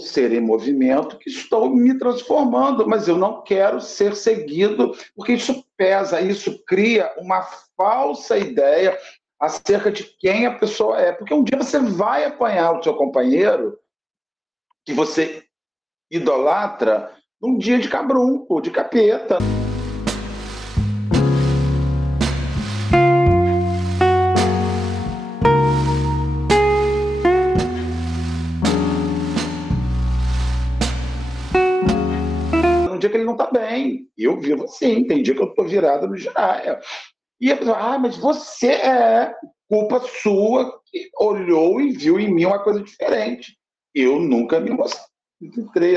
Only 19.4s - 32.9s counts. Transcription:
19.40 20.73 G#1 medium
19.40 21.12 G#3 soft
19.40 21.11 B3 soft
19.40 20.02 D#4 medium
19.40 21.14 F#4 soft
19.40 21.15 A#4 soft
20.07 brush sweep soft
20.07 snare soft
20.07 hi-hat pedal soft
20.77 21.09 G#2 medium
21.11 22.51 C#2 medium
21.11 23.26 F3 soft
21.11 23.26 B3 soft
21.11 23.27 C#4 soft
21.11 brush sweep soft
21.11 snare soft
21.16 23.28 G#4 soft
22.21 brush sweep soft
22.21 snare soft
22.21 hi-hat pedal soft
22.56 22.88 G#2 soft
22.91 23.24 C#3 medium
22.91 24.01 F4 medium
23.26 25.01 F#2 medium
23.26 brush sweep soft
24.01 25.45 F#4 medium
24.34 27.56 F#3 soft
24.34 25.40 A#3 soft
24.34 27.56 G#4 soft
24.34 27.56 F5 soft
24.34 brush sweep soft
24.34 snare soft
24.34 hi-hat pedal soft
25.06 muted upright bass stroke soft
25.41 27.52 C#2 medium
25.41 27.55 A#3 soft
25.41 27.56 D#4 soft
25.41 27.57 F#4 soft
25.41 26.51 A#4 medium
25.41 brush sweep soft
26.50 27.23 G#4 medium
26.50 brush sweep soft
26.50 snare soft
26.50 hi-hat pedal soft
27.25 28.26 F#4 medium
27.55 29.67 E2 medium
27.55 brush sweep soft
27.55 snare soft
28.62 31.80 F#3 soft
28.62 31.84 C#4 soft
28.62 31.88 D4 soft
28.62 brush sweep soft
28.62 snare soft
28.62 hi-hat pedal soft
28.67 31.89 G#4 soft
29.36 snare soft
29.70 31.47 B1 medium
29.70 brush sweep soft
30.81 brush sweep soft
30.81 snare soft
30.81 hi-hat pedal soft
31.51 32.53 F#4 medium
31.51 muted upright bass stroke soft
31.82 32.87 F#3 soft
31.82 32.87 C#4 soft
31.86 32.87 D#2 medium
31.86 32.87 F5 soft
31.86 brush sweep soft
31.86 snare soft
31.92 32.87 G#4 soft
32.53 32.61 E4 soft
32.63 32.87 F4 medium

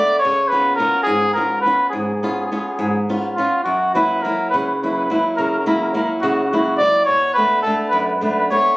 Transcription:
0.00 0.18 A3 soft
0.00 0.18 B3 soft
0.00 0.18 D4 medium
0.00 0.19 D5 loud
0.19 0.50 C#5 loud
0.25 0.79 C#3 medium
0.48 0.78 B3 medium
0.48 0.75 B4 medium
0.53 0.79 C#4 soft
0.53 0.79 F4 medium
0.76 1.25 B3 soft
0.76 1.03 A#4 medium
0.80 1.25 C#4 soft
0.80 1.25 F4 medium
1.03 1.62 G#2 medium
1.03 1.32 G#4 loud
1.34 1.65 B3 soft
1.34 1.65 C#4 soft
1.34 1.66 F4 soft
1.34 1.60 A#4 medium
1.61 1.89 B4 medium
1.66 2.11 B3 soft
1.66 2.12 C#4 soft
1.66 2.12 F4 medium
1.90 2.49 G#2 medium
1.90 1.98 G#4 medium
1.99 2.06 G#4 medium
2.07 2.14 G#4 medium
2.15 2.22 G#4 soft
2.23 2.50 B3 soft
2.23 2.51 C#4 soft
2.23 2.51 F4 medium
2.23 2.31 G#4 medium
2.32 2.38 G#4 soft
2.40 2.45 G#4 medium
2.46 2.53 G#4 soft
2.52 2.97 B3 soft
2.52 2.98 C#4 soft
2.52 2.98 F4 medium
2.52 2.60 G#4 medium
2.60 2.67 G#4 soft
2.68 2.73 G#4 medium
2.74 2.80 G#4 soft
2.79 3.35 G#2 medium
2.79 2.88 G#4 medium
2.89 2.97 G#4 medium
3.09 3.37 B3 soft
3.09 3.37 C#4 soft
3.09 3.38 F4 soft
3.36 3.60 B3 medium
3.36 3.60 C#4 soft
3.36 3.62 F4 medium
3.36 3.61 F4 soft
3.63 4.22 F#2 medium
3.63 3.92 F#4 medium
3.95 4.23 F#3 medium
3.95 4.24 A#3 soft
3.95 4.25 E4 medium
3.95 4.24 B4 medium
4.22 4.70 F#3 medium
4.22 4.71 A#3 soft
4.22 4.71 E4 soft
4.22 4.49 A#4 medium
4.50 4.58 B4 medium
4.54 5.09 C#3 medium
4.59 4.66 B4 medium
4.66 4.74 B4 soft
4.75 4.81 B4 soft
4.82 5.09 F#3 soft
4.82 5.09 A#3 soft
4.82 5.10 E4 soft
4.82 4.89 B4 medium
4.90 4.97 B4 soft
4.98 5.04 B4 medium
5.05 5.12 B4 medium
5.10 5.56 F#3 soft
5.10 5.56 A#3 soft
5.10 5.56 E4 medium
5.10 5.17 B4 medium
5.18 5.25 B4 medium
5.37 5.94 C#3 medium
5.37 5.42 A#4 medium
5.43 5.50 A#4 medium
5.51 5.58 A#4 medium
5.59 5.67 A#4 medium
5.66 5.93 F#3 soft
5.66 5.93 A#3 medium
5.66 5.94 E4 medium
5.66 5.74 A#4 medium
5.75 5.81 A#4 soft
5.82 5.87 A#4 medium
5.88 5.94 A#4 medium
5.94 6.40 F#3 soft
5.94 6.40 A#3 soft
5.94 6.41 E4 medium
5.94 6.03 A#4 medium
6.04 6.11 A#4 medium
6.21 6.78 C#3 medium
6.21 6.28 F#4 medium
6.29 6.34 F#4 medium
6.35 6.43 F#4 medium
6.44 6.50 F#4 medium
6.50 6.79 F#3 soft
6.50 6.80 A#3 soft
6.50 6.80 E4 medium
6.50 6.57 F#4 medium
6.57 6.64 F#4 medium
6.65 6.73 F#4 medium
6.77 7.03 F#3 soft
6.77 7.04 D5 loud
6.81 7.03 A#3 soft
6.81 7.03 E4 medium
7.05 7.64 B2 medium
7.05 7.33 C#5 loud
7.34 7.65 A3 soft
7.34 7.61 B4 medium
7.38 7.65 B3 soft
7.38 7.66 D4 medium
7.62 8.12 A3 medium
7.62 7.76 A4 medium
7.67 8.12 B3 soft
7.67 8.13 D4 medium
7.89 8.49 F#2 medium
7.89 7.98 B4 medium
8.00 8.07 B4 medium
8.08 8.15 B4 medium
8.15 8.23 B4 medium
8.21 8.50 A3 soft
8.21 8.50 B3 soft
8.21 8.51 D4 medium
8.21 8.31 B4 medium
8.31 8.38 B4 medium
8.39 8.46 B4 medium
8.51 8.76 A3 soft
8.51 8.76 B3 soft
8.51 8.76 D4 medium
8.51 8.76 C#5 loud

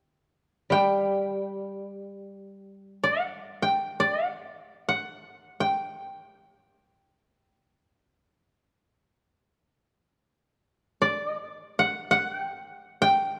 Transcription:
0.70 4.08 G3 soft
0.70 2.99 G5 medium
3.03 3.68 F#5 soft
3.62 4.06 G5 medium
4.00 4.27 D5 medium
4.27 4.88 F#5 medium
4.88 5.66 F#5 medium
5.60 7.79 G5 medium
11.02 12.62 D5 medium
11.79 12.11 F#5 medium
12.11 12.32 F#5 medium
12.32 13.01 G5 medium
13.02 13.39 G5 medium

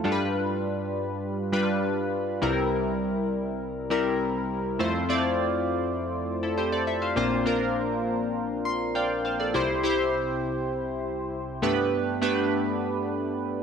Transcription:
0.04 2.38 G2 medium
0.04 0.98 G3 medium
0.04 0.98 D4 medium
0.04 0.98 F4 medium
0.04 0.11 A4 medium
0.12 1.01 B4 medium
1.52 2.23 G3 medium
1.52 2.23 D4 medium
1.52 2.23 F4 medium
1.52 2.23 B4 medium
2.42 4.76 C2 medium
2.42 4.76 C3 medium
2.42 3.35 G3 medium
2.42 3.35 C4 medium
2.42 3.35 E4 medium
2.42 3.36 A#4 medium
3.90 4.60 G3 medium
3.90 4.61 C4 medium
3.90 4.61 E4 medium
3.90 4.61 A#4 medium
4.79 7.13 F2 medium
4.79 5.03 A3 medium
4.79 5.03 C4 medium
4.79 5.03 E4 medium
4.79 5.03 F4 medium
4.79 5.03 C5 medium
5.09 6.02 A3 medium
5.09 6.02 C4 medium
5.09 6.03 E4 medium
5.09 6.03 F4 medium
5.09 6.03 D5 loud
6.43 6.57 E4 medium
6.43 6.57 A4 medium
6.58 6.72 G4 medium
6.58 6.72 C5 medium
6.72 6.86 A4 medium
6.72 6.87 D5 medium
6.87 7.02 A4 medium
6.87 7.01 E5 medium
7.02 7.16 C5 medium
7.02 7.30 F5 medium
7.16 9.51 A#1 medium
7.16 9.51 A#2 medium
7.16 7.40 A#3 medium
7.16 7.40 C4 medium
7.16 7.40 D4 medium
7.16 7.40 F4 medium
7.16 7.41 C5 medium
7.46 8.40 A#3 medium
7.46 8.40 C4 medium
7.46 8.40 D4 medium
7.46 8.40 F4 medium
7.46 8.40 A#4 loud
8.65 8.93 C6 medium
8.95 9.24 D5 medium
8.95 9.24 F5 medium
8.95 9.23 G5 medium
9.25 9.39 C5 medium
9.25 9.39 F5 medium
9.40 9.68 A4 medium
9.40 9.68 D5 medium
9.54 11.59 C2 medium
9.54 11.59 C3 medium
9.54 9.78 E4 medium
9.54 9.78 G4 medium
9.54 9.79 C5 medium
9.83 10.77 E4 medium
9.83 10.78 G4 medium
9.83 10.78 C5 loud
11.62 13.63 G2 medium
11.62 12.10 A3 medium
11.62 12.10 B3 medium
11.62 12.10 D4 medium
11.62 12.10 G4 medium
11.62 12.11 B4 medium
12.22 13.15 A3 medium
12.22 13.15 B3 medium
12.22 13.16 D4 medium
12.22 13.16 G4 medium
12.22 13.16 B4 loud

